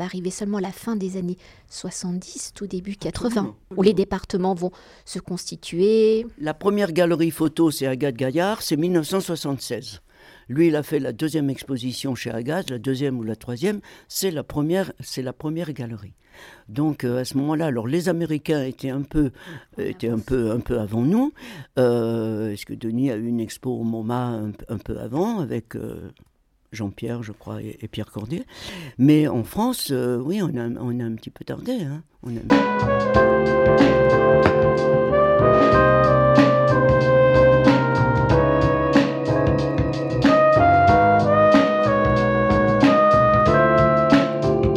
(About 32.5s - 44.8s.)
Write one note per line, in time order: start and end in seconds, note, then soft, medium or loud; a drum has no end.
32.50 33.10 C#3 medium
32.50 33.12 G#3 medium
32.50 33.17 G#3 loud
32.50 33.12 B3 medium
32.50 33.16 B3 medium
32.50 33.12 F#4 medium
32.50 33.16 F#4 loud
32.50 33.03 G#4 medium
32.50 33.17 A#4 loud
32.50 32.83 B4 loud
32.50 33.16 B4 loud
32.50 33.17 C#5 loud
32.50 33.03 D#5 medium
32.50 finger snap medium
32.50 snare loud
32.50 muted conga soft
32.79 closed hi-hat medium
32.79 high conga medium
32.79 low conga medium
32.86 33.07 C#5 medium
33.00 closed hi-hat soft
33.06 35.10 C5 medium
33.14 33.58 D2 medium
33.14 35.70 C3 medium
33.14 33.57 D3 medium
33.14 35.69 F3 medium
33.14 33.57 A3 medium
33.14 35.70 C4 medium
33.14 33.57 E4 medium
33.14 33.57 F4 medium
33.14 35.70 G4 medium
33.14 33.58 G4 medium
33.14 33.58 C5 loud
33.14 kick medium
33.14 closed hi-hat medium
33.14 muted conga soft
33.46 closed hi-hat medium
33.46 muted conga soft
33.46 high conga soft
33.66 34.05 D3 medium
33.66 34.06 A3 medium
33.66 34.06 E4 medium
33.66 34.06 F4 medium
33.66 34.06 G4 medium
33.66 34.06 D5 medium
33.66 muted fingered electric bass stroke soft
33.66 kick medium
33.78 34.08 C2 medium
33.78 finger snap medium
33.78 snare loud
33.78 closed hi-hat medium
34.10 35.22 D3 medium
34.10 35.22 A3 medium
34.10 35.23 E4 medium
34.10 35.23 F4 medium
34.10 35.23 G4 medium
34.10 35.23 C5 medium
34.10 closed hi-hat medium
34.10 muted conga soft
34.10 low conga medium
34.31 34.46 D2 medium
34.31 low conga soft
34.42 34.78 D3 medium
34.42 closed hi-hat medium
34.42 muted conga soft
34.62 kick medium
34.77 35.04 D2 medium
34.77 closed hi-hat medium
34.93 high conga medium
35.07 35.36 D2 medium
35.07 muted conga soft
35.11 35.44 D5 medium
35.39 35.57 B1 medium
35.39 35.69 D3 medium
35.39 35.69 A3 medium
35.39 35.69 E4 medium
35.39 35.69 F4 medium
35.39 35.69 G4 medium
35.39 35.69 B4 medium
35.39 36.09 D#5 loud
35.39 high conga medium
35.39 low conga medium
35.61 snare medium
35.71 36.27 C2 medium
35.71 38.27 C3 medium
35.71 36.57 C3 loud
35.71 38.27 G3 medium
35.71 38.28 A#3 medium
35.71 36.57 A#3 medium
35.71 38.27 C4 medium
35.71 36.57 C4 medium
35.71 36.58 D#4 medium
35.71 36.58 C5 loud
35.71 kick loud
35.71 closed hi-hat medium
35.71 muted conga soft
36.04 closed hi-hat medium
36.04 muted conga soft
36.04 high conga medium
36.08 36.71 D5 medium
36.35 finger snap medium
36.35 snare loud
36.35 closed hi-hat medium
36.35 muted conga soft
36.68 37.26 C3 medium
36.68 37.26 A#3 medium
36.68 37.26 D4 medium
36.68 37.26 D#4 medium
36.68 37.27 C5 medium
36.68 closed hi-hat medium
36.68 low conga medium
36.72 37.70 C5 loud
36.72 muted fingered electric bass stroke soft
36.89 37.28 D2 medium
36.89 kick medium
36.89 closed hi-hat soft
37.01 closed hi-hat medium
37.34 37.62 C2 medium
37.34 38.18 C3 medium
37.34 38.18 A#3 medium
37.34 38.19 D4 medium
37.34 38.19 D#4 medium
37.34 38.19 C5 medium
37.34 kick medium
37.34 closed hi-hat medium
37.52 closed hi-hat soft
37.52 high conga medium
37.64 finger snap medium
37.64 snare loud
37.64 closed hi-hat medium
37.64 muted conga soft
37.64 high conga soft
37.69 38.36 A#4 medium
37.95 closed hi-hat medium
37.95 high conga medium
37.95 low conga medium
38.01 38.27 A#1 loud
38.15 kick medium
38.15 closed hi-hat soft
38.29 38.85 C#2 medium
38.29 39.14 C#3 medium
38.29 40.86 C#3 medium
38.29 40.86 E3 medium
38.29 40.86 B3 medium
38.29 39.15 C#4 medium
38.29 39.15 D#4 medium
38.29 39.15 E4 medium
38.29 39.15 B4 loud
38.29 40.86 D#5 medium
38.29 kick loud
38.29 closed hi-hat medium
38.34 39.29 C#5 medium
38.61 kick medium
38.61 closed hi-hat medium
38.61 muted conga soft
38.61 high conga medium
38.93 finger snap medium
38.93 snare loud
38.93 closed hi-hat medium
38.93 muted conga soft
39.25 40.38 C#3 medium
39.25 40.39 C#4 medium
39.25 40.39 D#4 medium
39.25 40.39 E4 medium
39.25 39.36 C5 medium
39.25 muted fingered electric bass stroke soft
39.25 closed hi-hat medium
39.25 muted conga soft
39.25 low conga medium
39.36 40.43 C#5 medium
39.47 39.58 C#2 medium
39.47 kick medium
39.58 closed hi-hat medium
39.78 kick loud
39.92 muted fingered electric bass stroke soft
39.92 closed hi-hat medium
39.92 muted conga soft
40.10 40.23 B1 medium
40.10 closed hi-hat soft
40.10 high conga medium
40.22 finger snap medium
40.22 snare medium
40.22 closed hi-hat medium
40.22 muted conga soft
40.22 high conga medium
40.28 40.56 D#5 loud
40.53 40.84 C#3 medium
40.53 40.85 C#4 medium
40.53 closed hi-hat medium
40.53 muted conga soft
40.53 high conga medium
40.53 low conga medium
40.57 40.89 F#1 loud
40.57 40.85 D#4 medium
40.57 40.85 E4 medium
40.57 40.85 F#4 medium
40.57 41.19 F5 loud
40.73 closed hi-hat soft
40.87 41.43 G#1 medium
40.87 43.44 G#3 medium
40.87 41.73 G#3 medium
40.87 43.43 B3 medium
40.87 41.73 D#4 medium
40.87 43.43 F#4 medium
40.87 41.73 F#4 medium
40.87 41.73 A#4 medium
40.87 41.74 B4 loud
40.87 kick loud
40.87 closed hi-hat medium
41.19 closed hi-hat medium
41.19 high conga medium
41.24 41.89 D#5 loud
41.52 finger snap medium
41.52 snare loud
41.52 closed hi-hat medium
41.52 muted conga soft
41.83 42.41 G#3 medium
41.83 42.41 D#4 medium
41.83 42.41 F#4 medium
41.83 42.42 A#4 medium
41.83 42.42 C#5 medium
41.83 muted fingered electric bass stroke soft
41.83 closed hi-hat medium
41.83 low conga medium
41.88 42.83 C#5 medium
42.05 42.44 B1 medium
42.05 kick medium
42.16 closed hi-hat medium
42.16 muted conga soft
42.48 42.78 A#1 medium
42.48 43.34 G#3 medium
42.48 43.34 D#4 medium
42.48 43.34 F#4 medium
42.48 43.34 A#4 medium
42.48 43.34 C#5 medium
42.48 kick medium
42.48 closed hi-hat medium
42.67 closed hi-hat soft
42.67 high conga medium
42.80 finger snap medium
42.80 snare loud
42.80 closed hi-hat medium
42.80 muted conga soft
42.80 high conga soft
42.85 43.50 D#5 loud
43.11 closed hi-hat medium
43.11 high conga medium
43.11 low conga medium
43.16 43.42 B1 medium
43.34 kick medium
43.45 44.01 D2 medium
43.45 44.77 D3 medium
43.45 44.31 D3 loud
43.45 44.77 F3 medium
43.45 44.31 A3 medium
43.45 44.77 C4 medium
43.45 44.31 E4 medium
43.45 44.31 F4 medium
43.45 43.55 B4 medium
43.45 44.44 E5 medium
43.45 kick loud
43.45 closed hi-hat medium
43.45 muted conga soft
43.54 44.35 C5 loud
43.78 kick medium
43.78 closed hi-hat medium
43.78 high conga medium
43.97 closed hi-hat soft
44.10 finger snap medium
44.10 snare loud
44.10 closed hi-hat medium
44.10 muted conga soft
44.42 44.77 D3 medium
44.42 44.77 A3 medium
44.42 44.77 E4 medium
44.42 44.77 F4 medium
44.42 44.77 G4 medium
44.42 muted fingered electric bass stroke soft
44.42 closed hi-hat medium
44.42 low conga medium
44.63 44.77 D2 medium
44.63 kick loud